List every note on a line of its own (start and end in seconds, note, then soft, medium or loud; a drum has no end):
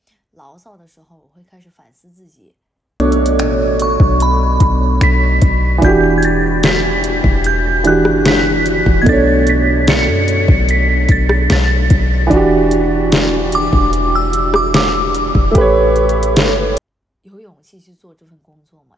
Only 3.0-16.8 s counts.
3.00 3.41 B1 loud
3.00 5.76 B2 medium
3.00 5.78 A3 medium
3.00 5.79 D4 medium
3.00 5.81 C#5 medium
3.12 closed hi-hat medium
3.26 closed hi-hat medium
3.39 3.97 A1 loud
3.39 finger snap loud
3.39 closed hi-hat medium
3.80 4.19 C#6 medium
3.80 closed hi-hat medium
4.00 4.58 B1 loud
4.00 kick loud
4.20 5.05 B5 medium
4.20 closed hi-hat medium
4.60 4.99 B1 loud
4.60 kick medium
4.60 closed hi-hat medium
5.01 5.40 B1 loud
5.01 5.86 B6 loud
5.01 finger snap loud
5.01 closed hi-hat medium
5.42 5.81 B1 loud
5.42 kick medium
5.42 closed hi-hat medium
5.78 7.79 E3 medium
5.78 7.81 D4 medium
5.78 kick loud
5.82 7.20 E1 loud
5.82 7.82 F#4 medium
5.82 6.18 G6 loud
5.82 closed hi-hat medium
5.88 7.84 G4 medium
6.18 6.24 G#6 medium
6.23 6.39 A6 medium
6.23 closed hi-hat medium
6.63 7.48 B6 loud
6.63 snare loud
6.63 closed hi-hat medium
7.04 closed hi-hat medium
7.24 8.07 E1 loud
7.24 kick loud
7.44 7.87 G6 medium
7.44 closed hi-hat medium
7.84 9.06 E3 medium
7.84 9.07 D4 soft
7.84 9.08 F#4 soft
7.84 8.28 F#6 loud
7.84 closed hi-hat medium
7.88 9.08 G4 medium
8.05 8.82 F#1 loud
8.05 cross-stick medium
8.26 9.03 B6 loud
8.26 snare loud
8.26 closed hi-hat medium
8.66 closed hi-hat medium
8.86 9.06 E1 loud
8.86 kick loud
9.02 12.25 B2 medium
9.02 9.08 G#6 medium
9.06 10.09 B1 loud
9.06 12.27 A3 medium
9.06 12.28 D4 medium
9.06 9.50 A6 loud
9.06 kick loud
9.06 closed hi-hat medium
9.12 12.30 C#5 medium
9.47 9.63 B6 loud
9.47 closed hi-hat medium
9.87 10.66 C#7 loud
9.87 snare loud
9.87 closed hi-hat medium
10.08 10.47 F#2 loud
10.28 closed hi-hat medium
10.48 11.07 B1 loud
10.48 kick loud
10.69 11.07 B6 loud
10.69 closed hi-hat medium
11.09 11.48 B1 loud
11.09 11.25 A6 loud
11.09 kick medium
11.09 closed hi-hat medium
11.29 cross-stick loud
11.50 11.89 B1 loud
11.50 12.08 A6 medium
11.50 snare loud
11.50 closed hi-hat medium
11.90 12.29 B1 loud
11.90 kick medium
11.90 closed hi-hat medium
12.27 15.49 E3 medium
12.27 15.51 D4 medium
12.31 13.69 E1 loud
12.31 15.52 F#4 medium
12.31 kick loud
12.31 closed hi-hat medium
12.36 15.53 G4 medium
12.71 closed hi-hat medium
13.12 snare loud
13.12 closed hi-hat medium
13.52 14.16 D6 medium
13.52 closed hi-hat medium
13.73 15.31 E1 loud
13.73 kick loud
13.93 closed hi-hat medium
14.15 14.56 E6 loud
14.33 closed hi-hat medium
14.54 14.75 D6 medium
14.54 cross-stick loud
14.74 15.32 D6 medium
14.74 snare loud
14.74 closed hi-hat medium
15.15 closed hi-hat medium
15.35 15.54 E1 loud
15.35 kick medium
15.51 16.38 A1 loud
15.51 16.78 A3 medium
15.51 16.78 G4 medium
15.51 kick loud
15.51 closed hi-hat medium
15.58 16.78 B4 medium
15.58 16.78 C#5 medium
15.96 closed hi-hat soft
16.09 closed hi-hat medium
16.23 closed hi-hat medium
16.36 16.78 G1 loud
16.36 snare loud
16.36 closed hi-hat medium